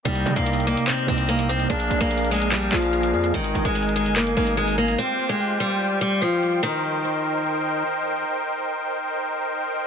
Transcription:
0.05 808-style bass C2, tine electric piano C3 A#3 D#4, steel-string acoustic guitar G3, accordion C4 G4 A#4 D#5, closed hi-hat
0.15 closed hi-hat
0.26 808-style bass C3, closed hi-hat
0.36 808-style bass C2, steel-string acoustic guitar A#3, closed hi-hat
0.46 closed hi-hat
0.53 closed hi-hat
0.60 closed hi-hat
0.67 steel-string acoustic guitar A#3, closed hi-hat
0.77 closed hi-hat
0.87 steel-string acoustic guitar C4, clap, closed hi-hat
0.98 closed hi-hat
1.06 808-style bass C2, tine electric piano C3 A#3 D#4, steel-string acoustic guitar C4, closed hi-hat
1.18 closed hi-hat
1.29 steel-string acoustic guitar A#3, closed hi-hat
1.39 closed hi-hat
1.49 steel-string acoustic guitar C4
1.59 closed hi-hat
1.69 808-style bass A#1, tine electric piano A#3 G#4 D5, accordion D4 G#4 A#4 F5, steel-string acoustic guitar D4, closed hi-hat
1.80 closed hi-hat
1.90 808-style bass A#1, closed hi-hat
2.00 808-style bass A#1, steel-string acoustic guitar A#3, closed hi-hat
2.11 closed hi-hat
2.18 closed hi-hat
2.24 closed hi-hat
2.31 steel-string acoustic guitar G#3, open hi-hat
2.42 closed hi-hat
2.51 steel-string acoustic guitar G3, clap, closed hi-hat
2.62 closed hi-hat
2.71 808-style bass A#1, steel-string acoustic guitar F3, tine electric piano A#3 G#4 D5, clap, closed hi-hat
2.82 closed hi-hat
2.93 closed hi-hat
3.03 closed hi-hat
3.12 808-style bass F2, tine electric piano A#3 G#4 D5
3.24 closed hi-hat
3.33 808-style bass G#1, steel-string acoustic guitar D#3, tine electric piano G#3 D#4 A#4, accordion D#4 G#5, closed hi-hat
3.44 closed hi-hat
3.55 808-style bass G#1, closed hi-hat
3.65 808-style bass G#1, steel-string acoustic guitar G#3, closed hi-hat
3.75 closed hi-hat
3.82 closed hi-hat
3.89 closed hi-hat
3.96 steel-string acoustic guitar G#3, closed hi-hat
4.06 808-style bass G1, closed hi-hat
4.16 steel-string acoustic guitar A#3, clap, closed hi-hat
4.27 closed hi-hat
4.36 808-style bass G#1, tine electric piano G#3 D#4 A#4, steel-string acoustic guitar A#3, closed hi-hat
4.47 closed hi-hat
4.57 steel-string acoustic guitar G#3, closed hi-hat
4.68 closed hi-hat
4.78 steel-string acoustic guitar A#3
4.88 closed hi-hat
4.98 steel-string acoustic guitar C4, accordion F4 G4 C5 G5, closed hi-hat
5.29 steel-string acoustic guitar G#3
5.60 steel-string acoustic guitar G3
6.01 steel-string acoustic guitar G3
6.22 steel-string acoustic guitar F3
6.63 steel-string acoustic guitar D#3, accordion D#4 A#4 C5 G5

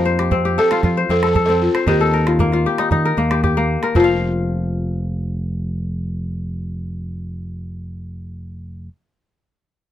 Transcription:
Already playing: fingered electric bass F2, kora F3 A#3 D#4 F4 G4 A#4, balafon C5
0.05 kora C5
0.19 kora G4, calabash click
0.31 kora C4, calabash thump
0.45 kora G4
0.58 kora A4, balafon A4
0.71 kora F4, calabash click
0.83 fingered electric bass F3, kora F4, calabash thump, calabash click
0.97 kora C5
1.09 fingered electric bass F2, kora C4, balafon A4, calabash click
1.23 kora A4, calabash click
1.27 balafon A4
1.35 kora A4, calabash thump
1.46 kora C4, balafon A4, calabash click
1.62 balafon F4
1.75 kora C5, calabash click
1.87 fingered electric bass D#2, kora D#3, balafon G4, calabash thump, calabash click
2.01 kora A4
2.14 kora A#4
2.27 kora F4, calabash click
2.39 kora A#3, calabash thump
2.52 kora F4, calabash click
2.66 kora G4
2.78 kora D#4, calabash click
2.91 fingered electric bass D#3, kora D#4, calabash thump
3.05 kora A#4
3.17 fingered electric bass D#2, kora A#3, calabash click
3.31 kora G4, calabash click
3.44 kora G4, calabash thump, calabash click
3.57 kora A#3
3.83 kora A#4, calabash click
3.95 fingered electric bass F1, kora F3, balafon F4, calabash thump
4.00 kora F4
4.04 kora F5

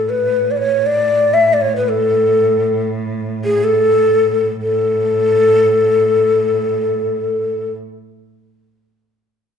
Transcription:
Already playing: cello A2, ney A4
0.09 ney B4
0.51 ney D5
0.57 ney C#5
0.86 ney D5
1.34 ney E5
1.53 ney D5
1.61 ney C#5
1.76 ney B4
1.89 ney A4
3.44 ney G#4
3.64 ney A4
4.62 cello A2, ney A4

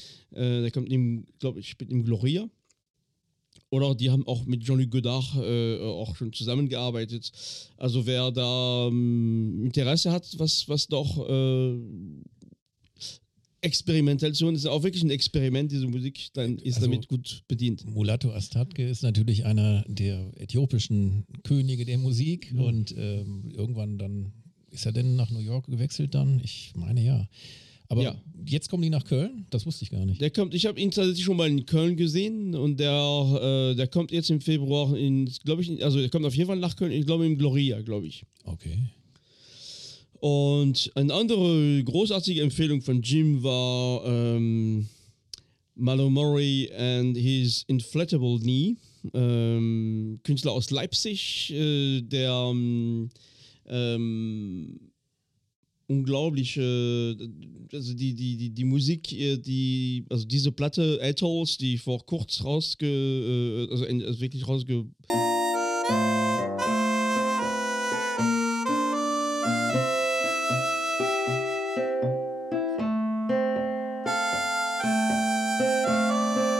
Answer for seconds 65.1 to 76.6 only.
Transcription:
Already playing: steel-string acoustic guitar A#3 D4 F4, harmonica A#5
65.13 steel-string acoustic guitar A#2
65.57 harmonica A#4
65.84 harmonica C5
65.89 steel-string acoustic guitar A2
66.38 steel-string acoustic guitar G2
66.59 harmonica B4 C5
66.66 steel-string acoustic guitar F2 A3
67.16 steel-string acoustic guitar C4
67.39 steel-string acoustic guitar F2, harmonica B4
67.92 steel-string acoustic guitar A4
68.18 steel-string acoustic guitar A#2 A#3, harmonica A#4
68.66 steel-string acoustic guitar D4, harmonica C5
68.94 harmonica D5
69.45 steel-string acoustic guitar A#2, harmonica F5
69.71 steel-string acoustic guitar C3 C4, harmonica E5
70.24 steel-string acoustic guitar E4
70.50 steel-string acoustic guitar C3
71.00 steel-string acoustic guitar G4
71.27 steel-string acoustic guitar C3
71.76 steel-string acoustic guitar C4
72.02 steel-string acoustic guitar C3
72.51 steel-string acoustic guitar E4
72.78 steel-string acoustic guitar F2 A3
73.29 steel-string acoustic guitar C4
73.56 steel-string acoustic guitar F2
74.06 steel-string acoustic guitar A4, harmonica F5
74.33 steel-string acoustic guitar F2
74.83 steel-string acoustic guitar A3, harmonica G5
75.10 steel-string acoustic guitar F2
75.60 steel-string acoustic guitar C4
75.86 steel-string acoustic guitar F2 A3, harmonica F5
76.11 harmonica D5
76.36 steel-string acoustic guitar C4

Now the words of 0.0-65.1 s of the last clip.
Äh, der kommt glaube ich, spielt im Gloria. Oder die haben auch mit Jean-Luc Godard äh, auch schon zusammengearbeitet. Also wer da ähm, Interesse hat, was, was doch äh, Experimentation ist auch wirklich ein Experiment, diese Musik, dann ist Also- damit gut bedient. Mulatu Astatke ist natürlich einer der äthiopischen Könige der Musik und ähm, irgendwann dann ist er denn nach New York gewechselt dann? Ich meine ja. Aber Ja. jetzt kommen die nach Köln? Das wusste ich gar nicht. Der kommt, ich habe ihn tatsächlich schon mal in Köln gesehen und der, äh, der kommt jetzt im Februar in, glaube ich, also der kommt auf jeden Fall nach Köln, ich glaube im Gloria, glaube ich. Okay. Und eine andere großartige Empfehlung von Jim war ähm, Malo Murray and his Inflatable Knee. Ähm, Künstler aus Leipzig, äh, der ähm, ähm, unglaubliche, also die, die, die, die Musik, äh, die, also diese Platte Ethos, die vor kurz rausge, äh, also, in, also wirklich rausge,